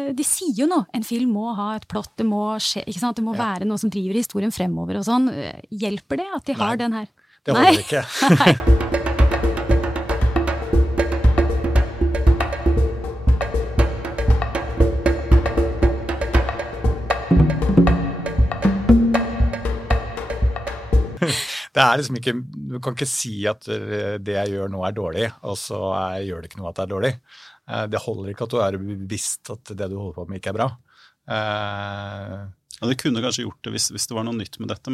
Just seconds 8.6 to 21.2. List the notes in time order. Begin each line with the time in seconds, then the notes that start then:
8.67 bombo low, djembe tone, djembe bass
8.80 djembe slap
8.92 cowbell, djembe tone
9.06 djembe slap
9.19 bombo low, djembe slap
9.31 bombo rim, cowbell, djembe slap, djembe tone
9.43 djembe tone, djembe bass
9.57 djembe slap
9.69 bombo low, cowbell, djembe tone
9.84 djembe slap
9.96 djembe slap
10.09 cowbell, djembe slap, djembe tone, djembe bass
10.21 bombo low, djembe slap
10.36 bombo rim, djembe tone
10.47 cowbell, djembe slap
10.62 bombo rim, djembe tone
10.73 bombo low, djembe bass
10.98 cowbell, djembe tone
11.12 djembe slap
11.24 bombo low, djembe slap
11.38 bombo rim, cowbell, djembe tone, djembe bass
11.50 djembe bass
11.64 djembe tone
11.75 bombo low, cowbell, djembe slap, djembe tone
12.01 djembe bass
12.14 cowbell, djembe tone, djembe bass
12.27 bombo low, djembe slap, djembe tone
12.40 bombo rim, djembe slap
12.53 cowbell
12.66 bombo rim, djembe tone, djembe bass
12.77 bombo low, djembe bass
13.04 djembe tone
13.27 bombo low, djembe slap
13.41 bombo rim, cowbell, djembe tone
13.54 djembe bass
13.78 bombo low, cowbell, djembe slap, djembe tone
14.05 djembe slap
14.18 cowbell, djembe tone, djembe bass
14.28 bombo low, djembe slap
14.42 bombo rim
14.55 cowbell, djembe slap
14.68 bombo rim, djembe tone
14.80 bombo rim, bombo low, djembe tone, djembe bass
15.06 bombo rim, cowbell, djembe tone
15.19 bombo rim
15.31 bombo low, djembe slap, djembe tone
15.46 bombo rim, cowbell, djembe slap, djembe tone
15.57 djembe tone, djembe bass
15.71 djembe slap
15.82 bombo low, cowbell, djembe slap, djembe tone
16.09 bombo rim, djembe slap
16.21 cowbell, djembe tone, djembe bass
16.34 bombo rim, bombo low, djembe slap
16.47 bombo rim, djembe slap
16.59 cowbell, djembe slap
16.73 bombo rim, djembe slap, djembe tone
16.84 bombo low, djembe slap, djembe tone, djembe bass
17.10 bombo rim, cowbell, djembe slap
17.31 F3
17.36 D#3, bombo low
17.50 cowbell
17.62 djembe slap, djembe bass
17.69 G3
17.77 F3
17.87 bombo rim, bombo low, cowbell, djembe tone
18.26 cowbell, djembe bass
18.38 bombo low
18.52 bombo rim
18.62 G3, cowbell, djembe slap
18.89 A#3, bombo low, djembe slap, djembe tone, djembe bass
19.14 bombo rim, cowbell, djembe slap
19.40 bombo low
19.53 cowbell
19.65 djembe slap, djembe bass
19.90 bombo rim, bombo low, cowbell, djembe tone
20.17 djembe slap
20.30 cowbell, djembe bass
20.42 bombo low
20.56 bombo rim
20.67 cowbell, djembe slap
20.93 bombo low, djembe slap, djembe tone, djembe bass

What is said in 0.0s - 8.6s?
De sier jo noe. En film må ha et plott, det må, skje, det må ja. være noe som driver historien fremover og sånn. Hjelper det at de har Nei. den her? Det holder Nei. ikke.